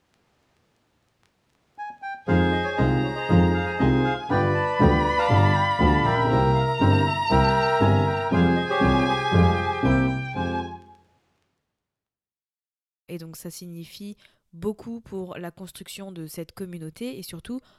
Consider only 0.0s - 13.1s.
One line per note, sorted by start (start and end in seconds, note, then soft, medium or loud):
1.78 1.89 G#5 medium
2.02 2.14 G5 medium
2.27 2.49 F2 medium
2.27 2.49 D#3 medium
2.27 2.49 F3 medium
2.27 2.49 G#3 medium
2.27 2.49 G#3 soft
2.27 2.49 C4 soft
2.27 2.49 D#4 medium
2.27 2.49 F4 medium
2.27 3.15 G#4 medium
2.27 3.15 C5 medium
2.27 2.39 F5 medium
2.27 2.80 G#5 medium
2.52 2.64 D#5 medium
2.64 2.70 C#5 medium
2.77 2.99 C2 medium
2.77 3.00 C2 medium
2.77 3.00 C3 medium
2.77 2.99 D#3 medium
2.77 2.99 G#3 medium
2.77 3.00 G#3 medium
2.77 3.00 C4 medium
2.77 2.99 D#4 medium
2.77 2.99 F4 medium
2.77 3.00 F4 medium
2.77 2.89 D#5 medium
2.77 3.82 A#5 medium
3.03 3.09 C#5 medium
3.15 4.13 G#4 medium
3.15 4.14 C5 medium
3.15 3.51 D#5 medium
3.29 3.50 F2 medium
3.29 3.51 F2 medium
3.29 3.51 D#3 medium
3.29 3.51 F3 medium
3.29 3.50 G#3 medium
3.29 3.51 G#3 medium
3.29 3.51 C4 medium
3.29 3.50 D#4 medium
3.29 3.50 F4 medium
3.29 3.51 F4 medium
3.54 3.66 F5 medium
3.66 3.72 G#5 medium
3.78 4.01 C2 medium
3.78 4.01 C3 medium
3.78 4.01 D#3 medium
3.78 4.00 G#3 medium
3.78 4.01 G#3 medium
3.78 4.01 C4 medium
3.78 4.01 D#4 medium
3.78 4.01 F4 medium
3.78 3.90 D#5 medium
3.78 4.31 G#5 medium
4.04 4.16 F5 medium
4.29 4.51 G1 medium
4.29 4.51 G2 medium
4.29 4.51 D3 medium
4.29 4.51 G3 medium
4.29 4.51 B3 medium
4.29 4.51 F4 medium
4.29 5.27 B4 medium
4.29 5.17 D5 medium
4.29 4.42 G5 medium
4.29 6.31 B5 loud
4.55 4.81 A5 medium
4.79 5.01 D2 medium
4.79 5.01 D3 medium
4.79 5.01 G3 medium
4.79 5.01 B3 medium
4.79 5.01 F4 medium
4.79 5.03 G5 medium
5.04 5.10 B5 medium
5.18 6.14 D5 medium
5.18 6.14 F5 medium
5.18 5.56 A5 medium
5.29 5.51 G1 medium
5.29 5.51 G2 medium
5.29 5.51 D3 medium
5.29 5.51 G3 medium
5.29 5.51 B3 medium
5.29 5.51 F4 medium
5.55 5.66 G5 medium
5.79 6.01 D2 medium
5.79 6.01 D3 medium
5.79 6.01 G3 medium
5.79 6.01 B3 medium
5.79 6.01 F4 medium
5.79 6.06 A5 medium
6.05 6.30 A#1 soft
6.05 7.01 A#4 medium
6.05 6.66 E5 medium
6.05 6.52 G5 medium
6.11 6.18 A1 soft
6.18 6.24 A#1 medium
6.25 6.31 B1 medium
6.30 6.51 C2 medium
6.30 6.52 C2 medium
6.30 6.52 C3 medium
6.30 6.52 G3 medium
6.30 6.51 A#3 medium
6.30 6.52 A#3 medium
6.30 6.51 C4 medium
6.30 6.51 E4 medium
6.30 6.52 E4 medium
6.30 8.31 A#5 loud
6.55 6.60 F5 medium
6.67 6.73 E5 medium
6.80 7.01 G1 medium
6.80 7.02 G1 medium
6.80 7.02 G2 medium
6.80 7.02 C3 medium
6.80 7.02 G3 medium
6.80 7.01 A#3 medium
6.80 7.02 A#3 medium
6.80 7.01 C4 medium
6.80 7.01 E4 medium
6.80 7.02 E4 medium
6.80 7.04 C5 medium
7.06 7.17 E5 medium
7.29 7.52 C2 medium
7.29 7.52 C3 medium
7.29 7.52 G3 medium
7.29 7.51 A#3 medium
7.29 7.52 A#3 medium
7.29 7.51 C4 medium
7.29 7.51 E4 medium
7.29 7.52 E4 medium
7.29 8.27 A#4 medium
7.29 8.28 E5 medium
7.29 7.78 G5 medium
7.80 8.02 G1 medium
7.80 8.02 G2 medium
7.80 8.02 C3 medium
7.80 8.02 G3 medium
7.80 8.02 A#3 medium
7.80 8.02 C4 medium
7.80 8.02 E4 medium
7.80 8.07 G#5 medium
8.07 8.30 G5 medium
8.31 8.52 F2 medium
8.31 8.52 C3 medium
8.31 8.52 F3 medium
8.31 8.52 G3 medium
8.31 8.52 G#3 medium
8.31 8.52 F4 medium
8.31 8.68 G#4 medium
8.31 9.07 C5 medium
8.31 8.44 F5 medium
8.31 9.86 G#5 loud
8.56 8.62 D#5 medium
8.70 9.07 G4 medium
8.70 9.07 G#4 medium
8.70 9.05 C#5 medium
8.81 9.03 C2 medium
8.81 9.03 C3 medium
8.81 9.03 G3 medium
8.81 9.03 G#3 medium
8.81 9.03 F4 medium
9.08 10.07 G4 soft
9.08 9.81 G#4 soft
9.08 10.07 C5 medium
9.31 9.54 F2 medium
9.31 9.54 C3 medium
9.31 9.54 F3 medium
9.31 9.54 G3 medium
9.31 9.54 G#3 medium
9.31 9.54 F4 medium
9.31 9.55 F4 medium
9.83 10.05 C2 medium
9.83 10.06 C2 medium
9.83 10.05 C3 medium
9.83 10.05 G3 medium
9.83 10.05 A#3 soft
9.83 10.06 A#3 medium
9.83 10.06 C4 medium
9.83 10.05 E4 medium
9.83 10.06 E4 medium
9.83 10.35 G5 medium
10.34 10.56 F2 soft
10.34 10.57 F2 soft
10.34 10.56 G#3 soft
10.34 10.57 G#3 soft
10.34 10.56 F4 soft
10.34 10.57 F4 soft
10.34 10.56 G4 medium
10.34 10.57 G4 soft
10.34 10.59 C5 medium
10.34 10.59 G#5 medium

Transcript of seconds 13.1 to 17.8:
Et donc ça signifie beaucoup pour la construction de cette communauté et surtout